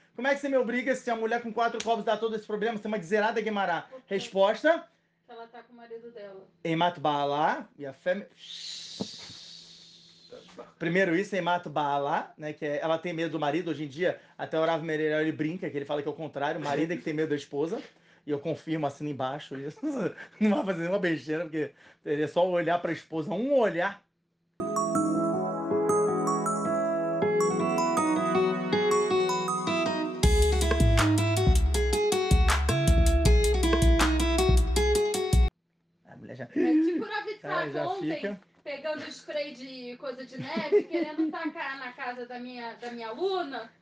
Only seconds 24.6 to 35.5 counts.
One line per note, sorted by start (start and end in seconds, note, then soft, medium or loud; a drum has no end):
24.60 30.19 E3 medium
24.60 27.18 G#3 medium
24.60 27.18 C#4 medium
24.60 24.93 E4 medium
24.60 27.18 E4 medium
24.60 24.74 D#6 medium
24.76 24.94 C#6 medium
24.95 25.10 D#4 medium
24.95 25.67 E6 medium
25.14 25.29 E4 medium
25.33 25.48 F#4 medium
25.71 25.86 G#4 medium
25.89 26.04 G#4 medium
25.89 26.25 D#6 medium
26.08 26.44 F#4 medium
26.27 26.45 C#6 medium
26.46 27.17 E6 medium
26.65 27.18 E4 medium
27.21 30.20 F#3 medium
27.21 30.20 B3 medium
27.21 30.20 F#4 medium
27.21 27.49 G#4 loud
27.40 27.76 C#6 medium
27.50 27.57 F#4 medium
27.59 27.95 E4 medium
27.78 27.96 B5 medium
27.97 28.12 D#4 medium
27.97 28.68 D#6 medium
28.16 28.31 E4 medium
28.35 28.50 F#4 medium
28.72 28.88 G#4 loud
28.91 29.07 G#4 medium
28.91 29.27 C#6 medium
29.10 29.46 F#4 medium
29.29 29.47 B5 medium
29.48 29.83 D#6 medium
29.67 29.82 E4 medium
29.86 30.01 D#4 medium
30.23 30.78 C#2 loud
30.23 30.50 G#4 loud
30.23 kick loud
30.23 closed hi-hat medium
30.23 crash medium
30.42 closed hi-hat medium
30.52 30.59 F#4 medium
30.61 30.97 E4 medium
30.61 closed hi-hat medium
30.71 cross-stick medium
30.80 31.44 G#2 loud
30.80 kick medium
30.80 closed hi-hat medium
30.98 31.14 D#4 medium
30.98 clap loud
30.98 closed hi-hat loud
31.18 31.33 E4 medium
31.18 closed hi-hat medium
31.37 31.52 F#4 medium
31.37 closed hi-hat medium
31.47 31.76 C#2 loud
31.47 kick loud
31.55 closed hi-hat medium
31.74 31.92 B1 loud
31.74 31.90 G#4 medium
31.74 closed hi-hat medium
31.93 32.08 G#4 medium
31.93 closed hi-hat medium
32.12 32.47 F#4 medium
32.12 closed hi-hat medium
32.31 32.70 C#2 loud
32.31 kick medium
32.31 closed hi-hat medium
32.50 clap loud
32.50 closed hi-hat loud
32.69 32.87 C#3 loud
32.69 33.22 E4 medium
32.69 cross-stick medium
32.69 closed hi-hat medium
32.88 32.97 C#2 loud
32.88 kick loud
32.88 closed hi-hat medium
32.98 33.24 C#2 loud
32.98 kick loud
33.06 closed hi-hat medium
33.25 33.80 B1 loud
33.25 33.53 G#4 loud
33.25 kick loud
33.25 closed hi-hat medium
33.44 closed hi-hat medium
33.54 33.61 F#4 medium
33.63 33.99 E4 medium
33.63 closed hi-hat medium
33.73 cross-stick loud
33.82 34.46 B1 loud
33.82 kick loud
33.82 closed hi-hat medium
34.01 34.16 D#4 medium
34.01 clap loud
34.01 closed hi-hat medium
34.20 34.35 E4 medium
34.20 closed hi-hat medium
34.38 34.54 F#4 medium
34.38 closed hi-hat medium
34.49 34.93 B1 loud
34.49 kick medium
34.57 closed hi-hat medium
34.76 34.91 G#4 loud
34.76 closed hi-hat medium
34.95 35.10 G#4 medium
34.95 closed hi-hat medium
35.14 35.48 F#4 medium
35.14 closed hi-hat medium
35.33 35.48 B1 loud
35.33 kick medium
35.33 closed hi-hat medium